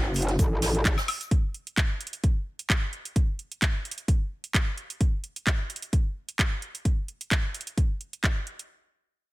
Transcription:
Already playing: F#1
0.14 open hi-hat, shaker
0.22 closed hi-hat
0.29 snare, closed hi-hat
0.39 A1, kick, closed hi-hat, shaker
0.62 snare, open hi-hat, shaker
0.75 closed hi-hat
0.85 G#1, kick, clap, closed hi-hat, shaker
0.98 snare, high woodblock, shaker
1.08 open hi-hat, high woodblock
1.21 closed hi-hat, shaker
1.31 kick, closed hi-hat
1.54 closed hi-hat
1.67 closed hi-hat
1.77 kick, clap, closed hi-hat
2.01 closed hi-hat
2.07 closed hi-hat
2.13 closed hi-hat
2.24 kick, closed hi-hat
2.59 closed hi-hat
2.70 kick, clap, closed hi-hat
2.93 closed hi-hat
3.05 closed hi-hat
3.16 kick, closed hi-hat
3.39 closed hi-hat
3.52 closed hi-hat
3.62 kick, clap, closed hi-hat
3.85 closed hi-hat
3.91 closed hi-hat
3.98 closed hi-hat
4.08 kick, closed hi-hat
4.44 closed hi-hat
4.54 kick, clap, closed hi-hat
4.78 closed hi-hat
4.90 closed hi-hat
5.01 kick, closed hi-hat
5.24 closed hi-hat
5.36 closed hi-hat
5.47 kick, clap, closed hi-hat
5.70 closed hi-hat
5.76 closed hi-hat
5.82 closed hi-hat
5.93 kick, closed hi-hat
6.29 closed hi-hat
6.39 kick, clap, closed hi-hat
6.62 closed hi-hat
6.75 closed hi-hat
6.85 kick, closed hi-hat
7.08 closed hi-hat
7.21 closed hi-hat
7.31 kick, clap, closed hi-hat
7.54 closed hi-hat
7.61 closed hi-hat
7.67 closed hi-hat
7.77 kick, closed hi-hat
8.01 closed hi-hat
8.13 closed hi-hat
8.24 kick, clap, closed hi-hat
8.47 closed hi-hat
8.59 closed hi-hat

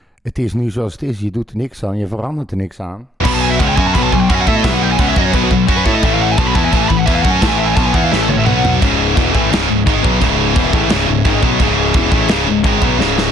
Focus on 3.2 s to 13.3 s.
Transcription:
3.24 B1 B2 F#3 B3 F#4 C#5 B5, kick, china, crash
3.33 A5
3.41 G#5
3.50 E5
3.59 C#2 C#3 G#3 C#4 F#5, kick, china
3.68 G5
3.76 F#2 F#3 C#4 F#4 G#5, kick
3.86 A5
3.94 B1 B2 F#3 B5, kick, china
3.98 B3
4.03 A5
4.12 B1 B2 F#3 G#5, kick
4.20 G5
4.29 F#2 F#3 C#4 F#4 F#5, kick, china
4.35 G#5
4.41 F#5
4.46 A2 A3 E4 A4 E5, kick
4.57 D#5
4.64 B1 B2 F#3 B3 E5, kick, snare, china
4.74 F#5
4.83 G5
4.91 G#5
4.99 C#2 C#3 G#3 C#4 F#5, kick, china
5.08 E5
5.16 F#2 F#3 C#4 F#4 D#5, kick
5.25 C#5
5.33 B1 B2 F#3 B3 B4, kick, china
5.43 F#4
5.51 B1 B2 F#3, kick
5.67 F#2 F#3 C#4 F#4, kick, china
5.77 B4
5.85 A2 A3 E4 A4 C#5, kick
5.93 D#5
6.03 A1 A2 E3 A3 E4 B4 E5 A5, kick, china
6.14 F5
6.22 F#5
6.32 G#5
6.38 B1 B2 F#3 B3 A5, kick, china
6.47 B5
6.55 E2 E3 B3 E4 A5, kick
6.65 G#5
6.71 A1 A2 E3 A3 A5, kick, china
6.78 G#5
6.84 A5
6.88 A1 A2 E3 B5, kick
6.97 F#5
7.06 E2 E3 B3 E4 E5, kick, china
7.15 F5
7.22 F#2 F#3 C#4 F#4 F#5, kick
7.30 G#5
7.41 A1 A2 E3 A3 A5, kick, snare, china
7.48 G#5
7.58 E5
7.66 G#5
7.76 B1 B2 F#3 B3 A5, kick, china
7.85 G#5
7.94 E2 E3 B3 E4 F#5, kick
8.04 F5
8.11 A1 A2 E3 A3 E5, snare
8.20 A4
8.28 A1 A2 E3 C#5, high tom
8.37 E5
8.46 B1 B2 F#3 B3 F#4 C#5 F#5 B5, mid tom
8.65 floor tom
8.81 C#1 C#2 G#2 C#3 C#4 G#4 D#5 E5, kick, china
9.15 E1 E2 B2 E3, kick, china
9.32 A1 A2 E3 A3, kick
9.51 C#1 C#2 G#2 C#3, snare, china
9.68 C#1 C#2 G#2
9.86 G#1 G#2 D#3 G#3, kick, china
10.03 B1 B2 F#3 B3, kick
10.20 C#1 C#2 G#2 C#3, kick, china
10.55 E1 E2 B2 E3, kick, china
10.73 A1 A2 E3 A3, kick
10.89 C#1 C#2 G#2 C#3, snare, china
11.08 C#1 C#2 G#2
11.25 G#1 G#2 D#3 G#3, kick, china
11.43 B1 B2 F#3 B3, kick
11.60 C#1 C#2 G#2 C#3, kick, china
11.94 E1 E2 B2 E3, kick, china
12.12 A1 A2 E3 A3, kick
12.28 C#1 C#2 G#2 C#3, snare, china
12.46 C#1 C#2 G#2
12.63 G#1 G#2 D#3 G#3, kick, china
12.80 B1 B2 F#3 B3, kick
12.99 C#1 C#2 G#2 C#3, snare
13.18 snare

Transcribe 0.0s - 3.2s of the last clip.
Het is nu zoals het is. Je doet er niks aan. Je verandert er niks aan.